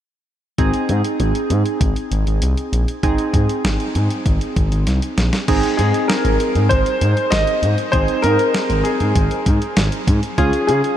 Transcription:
0.58 analog synth bass G#1, synth keys C4 D#4 G#4, kick, closed hi-hat
0.74 closed hi-hat
0.89 analog synth bass G#2, closed hi-hat
1.05 closed hi-hat
1.20 analog synth bass G#1, closed hi-hat
1.35 closed hi-hat
1.50 analog synth bass G#2, closed hi-hat
1.66 closed hi-hat
1.81 analog synth bass G#1, kick, closed hi-hat
1.96 closed hi-hat
2.11 analog synth bass G#1, closed hi-hat
2.27 analog synth bass G#1, closed hi-hat
2.42 analog synth bass C2, closed hi-hat
2.57 closed hi-hat
2.73 analog synth bass A#1, closed hi-hat
2.88 closed hi-hat
3.03 analog synth bass G#1, synth keys C4 D#4 G#4, kick, closed hi-hat
3.18 closed hi-hat
3.34 analog synth bass G#2, kick, closed hi-hat
3.49 closed hi-hat
3.64 analog synth bass G#1, snare, closed hi-hat
3.80 closed hi-hat
3.95 analog synth bass G#2, closed hi-hat
4.10 closed hi-hat
4.26 analog synth bass G#1, kick, closed hi-hat
4.41 closed hi-hat
4.56 analog synth bass G#1, kick, closed hi-hat
4.72 analog synth bass G#1, closed hi-hat
4.87 analog synth bass C2, snare, closed hi-hat
5.02 closed hi-hat
5.18 analog synth bass A#1, snare, closed hi-hat
5.33 snare, closed hi-hat
5.48 analog synth bass G#1, synth keys C4 D#4 G#4, kick, closed hi-hat, crash
5.63 closed hi-hat
5.77 analog synth bass G#2, grand piano G#4, closed hi-hat
5.94 closed hi-hat
6.08 grand piano A#4, snare, closed hi-hat
6.25 analog synth bass G#1, closed hi-hat
6.40 closed hi-hat
6.55 analog synth bass G#2, closed hi-hat
6.69 analog synth bass G#1, grand piano C5, kick, closed hi-hat
6.86 closed hi-hat
7.01 analog synth bass G#2, closed hi-hat
7.17 closed hi-hat
7.30 analog synth bass G#1, grand piano D#5, snare, closed hi-hat
7.47 closed hi-hat
7.62 analog synth bass G#2, closed hi-hat
7.78 closed hi-hat
7.92 analog synth bass G#1, synth keys C4 D#4 G#4, grand piano C5, kick, closed hi-hat
8.08 closed hi-hat
8.22 analog synth bass G#2, grand piano A#4, closed hi-hat
8.39 closed hi-hat
8.54 snare, closed hi-hat
8.70 analog synth bass G#1, closed hi-hat
8.84 grand piano G#4, closed hi-hat
9.00 analog synth bass G#2, closed hi-hat
9.15 analog synth bass G#1, kick, closed hi-hat
9.31 closed hi-hat
9.46 analog synth bass G#2, kick, closed hi-hat
9.62 closed hi-hat
9.77 analog synth bass G#1, snare, closed hi-hat
9.92 closed hi-hat
10.07 analog synth bass G#2, kick, closed hi-hat
10.23 closed hi-hat
10.38 analog synth bass C#2, synth keys C#4 F4 G#4, kick, closed hi-hat
10.53 closed hi-hat
10.67 analog synth bass C#3, grand piano G#4, closed hi-hat
10.84 closed hi-hat

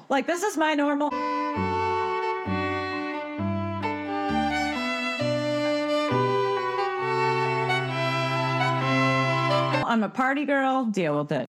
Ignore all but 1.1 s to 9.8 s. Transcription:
1.10 viola D4, violin B4 B5
1.55 cello F#2, viola F#4, violin A4
2.02 violin C6
2.22 violin A4
2.46 cello F#2, viola D4, violin F#4
2.93 viola D4, violin C6
3.14 violin D4
3.38 cello G2, viola E4
3.83 viola D4, violin A4 B5
4.06 violin G4
4.29 cello D2, violin G5
4.52 violin F#5
4.74 viola B3, violin E5 B5
5.19 cello B2, viola D4, violin D5
5.65 violin G5
5.88 violin D5
6.10 cello B2, viola G4, violin B4
6.56 viola F#4, violin G5
6.78 violin G4
7.00 cello C3, violin A4 A5
7.45 violin E5
7.69 violin F#5
7.91 viola E4, violin E5 G5
8.36 violin A5
8.59 violin F#5 B5
8.81 viola C4, violin E5 C6
9.26 viola E4, violin C6
9.50 violin D5
9.71 viola D4, violin C5 A5

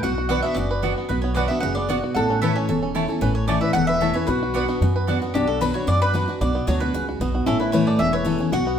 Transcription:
0.03 upright bass B1, steel-string acoustic guitar B2, resonator guitar played with a steel bar F#4, five-string banjo F#4, mandolin F#5
0.18 five-string banjo F#4
0.29 steel-string acoustic guitar F#3 B3 D4 F#4, mandolin B3 F#4 D5 F#5, five-string banjo B4
0.42 five-string banjo B3, steel-string acoustic guitar D4 F#4, mandolin E5
0.55 upright bass F#1, steel-string acoustic guitar F#2, five-string banjo F#4, mandolin D5
0.71 five-string banjo B4
0.82 steel-string acoustic guitar F#3 B3 D4 F#4, mandolin B3 F#4 D5 F#5, five-string banjo F#4
0.98 five-string banjo B3
1.09 upright bass B1, steel-string acoustic guitar B2, five-string banjo F#4, mandolin B4
1.22 five-string banjo B3, mandolin C#5
1.35 steel-string acoustic guitar F#3 B3 D4 F#4, mandolin B3 F#4 D5 F#5, five-string banjo B4
1.48 five-string banjo B3, steel-string acoustic guitar D4 F#4, mandolin E5
1.60 upright bass F#1, steel-string acoustic guitar C#3, five-string banjo F#4, mandolin F#5
1.75 five-string banjo B3, mandolin D5
1.89 steel-string acoustic guitar B2, mandolin B3 F#4 D5 F#5, five-string banjo F#4
2.04 five-string banjo F#4
2.15 upright bass A1, steel-string acoustic guitar A2, five-string banjo A4, resonator guitar played with a steel bar A4, mandolin F#5
2.30 five-string banjo C#4
2.41 steel-string acoustic guitar E3 A3 C#4 E4, mandolin A3 E4 C#5 E5 A5, five-string banjo B4
2.56 five-string banjo C#4, mandolin C#5
2.69 upright bass E1, steel-string acoustic guitar E2, five-string banjo A4
2.83 five-string banjo C#4
2.95 steel-string acoustic guitar E3 A3 C#4 E4, mandolin A3 E4 C#5 A5, five-string banjo E4
3.08 steel-string acoustic guitar C#4 E4, five-string banjo A4
3.21 upright bass A1, steel-string acoustic guitar A2, five-string banjo C#4, mandolin B4
3.35 mandolin C#5
3.48 steel-string acoustic guitar E3 A3 C#4 E4, mandolin A3 E4 C#5 D5 A5, five-string banjo C#4
3.61 steel-string acoustic guitar C#4 E4, five-string banjo B4, mandolin E5
3.73 upright bass E1, steel-string acoustic guitar E2, five-string banjo A4, mandolin F#5
3.87 five-string banjo B4, mandolin E5
4.01 steel-string acoustic guitar E3 A3 C#4 E4, mandolin A3 E4 C#5 A5, five-string banjo A4
4.14 steel-string acoustic guitar C#4 E4, five-string banjo B4, mandolin C#5
4.27 upright bass B1, steel-string acoustic guitar B2, resonator guitar played with a steel bar F#4, five-string banjo F#4, mandolin B4
4.43 five-string banjo F#4
4.54 steel-string acoustic guitar F#3 B3 D4 F#4, mandolin B3 F#4 D5 F#5, five-string banjo B4
4.68 five-string banjo B3, steel-string acoustic guitar D4 F#4
4.81 upright bass F#2, steel-string acoustic guitar F#2, five-string banjo F#4
4.96 five-string banjo B4
5.07 steel-string acoustic guitar F#3 B3 D4 F#4, mandolin B3 F#4 D5 F#5, five-string banjo F#4
5.22 five-string banjo B3, steel-string acoustic guitar D4 F#4
5.34 upright bass B1, steel-string acoustic guitar B2, resonator guitar played with a steel bar D4, five-string banjo F#4, mandolin G4
5.47 five-string banjo F#4, mandolin A4
5.61 steel-string acoustic guitar F#3 B3 D4 F#4, mandolin B4, five-string banjo B4
5.74 steel-string acoustic guitar D4 F#4, five-string banjo F#4, mandolin C#5
5.87 steel-string acoustic guitar F#2, upright bass F#2, five-string banjo F#4, mandolin D5
6.02 mandolin B4, five-string banjo B4
6.14 steel-string acoustic guitar F#3 B3 D4 F#4, five-string banjo F#4
6.28 steel-string acoustic guitar D4 F#4, five-string banjo F#4
6.41 upright bass B1, steel-string acoustic guitar B2, five-string banjo F#4, mandolin D5
6.55 five-string banjo B3
6.67 upright bass D2, steel-string acoustic guitar F#3 B3 D4 F#4, five-string banjo F#4, mandolin C#5
6.80 steel-string acoustic guitar D4 F#4, five-string banjo F#4, mandolin B4
6.94 upright bass C#2, steel-string acoustic guitar C#3, five-string banjo F#4
7.09 five-string banjo F#4
7.20 upright bass B1, steel-string acoustic guitar B2, five-string banjo B3
7.35 five-string banjo F#4
7.46 upright bass A1, steel-string acoustic guitar A2, five-string banjo C#4, resonator guitar played with a steel bar E4, mandolin A4
7.60 five-string banjo E4, mandolin B4
7.72 steel-string acoustic guitar E3 A3 C#4 E4, five-string banjo B4, mandolin C#5
7.87 five-string banjo A4, mandolin D5
7.99 upright bass E1, steel-string acoustic guitar E2, five-string banjo C#4, mandolin E5
8.13 five-string banjo B4, mandolin C#5
8.25 steel-string acoustic guitar E3 A3 C#4 E4, five-string banjo A4
8.38 steel-string acoustic guitar C#4 E4, five-string banjo C#4
8.52 upright bass B1, steel-string acoustic guitar B2, resonator guitar played with a steel bar F#4, five-string banjo F#4, mandolin F#5
8.67 five-string banjo B3

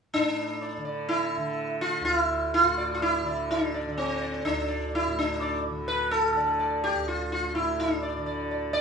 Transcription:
0.14 tanpura A2, sitar D4
0.62 sitar D5
0.77 tanpura D3
0.85 sitar D5
1.09 sitar E4
1.37 tanpura D3
1.81 sitar F4
2.00 tanpura D2
2.05 sitar F4
2.17 sitar E4
2.54 sitar F4
2.62 tanpura A2
2.78 sitar D5
2.95 sitar F4
3.02 sitar E4
3.23 tanpura D3, sitar D5
3.51 sitar D4
3.74 sitar D5
3.85 tanpura D3
3.98 sitar C4
4.21 sitar D5
4.45 tanpura D2, sitar D4
4.68 sitar D5
4.95 sitar E4
5.07 tanpura A2
5.19 sitar D4
5.42 sitar D5
5.69 tanpura D3
5.88 sitar B4
6.11 sitar A4
6.33 tanpura D3
6.37 sitar D5
6.60 sitar D5
6.84 sitar G4
6.94 tanpura D2
7.08 sitar F4
7.32 sitar F4
7.55 tanpura A2, sitar E4
7.80 sitar D4
8.03 sitar D5
8.17 tanpura D3
8.26 sitar D5
8.51 sitar D5
8.73 sitar D5

